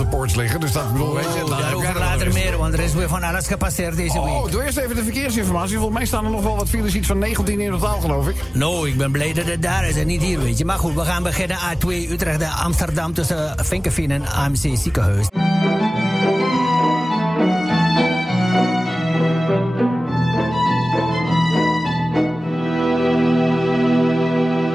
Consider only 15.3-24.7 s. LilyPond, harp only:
\new Staff \with { instrumentName = "Harp" } { \time 2/4 \key e \minor \tempo 4 = 102 << { \tuplet 3/2 { e8 e'8 b'8 e'8 b'8 e'8 } | \tuplet 3/2 { e8 dis'8 a'8 b'8 a'8 dis'8 } | \tuplet 3/2 { e8 e'8 <e' b'>8 b,8 b8 <dis' b'>8 } | \tuplet 3/2 { e8 b8 g'8 b'8 g'8 b8 } |
r2 | r2 | <e b e' g' e''>2~ | <e b e' g' e''>2 | } \\ { r2 | r2 | r2 | r2 |
<e c' e' a'>2 | <e b dis' a'>2~ | <e b dis' a'>2~ | <e b dis' a'>2 | } >> }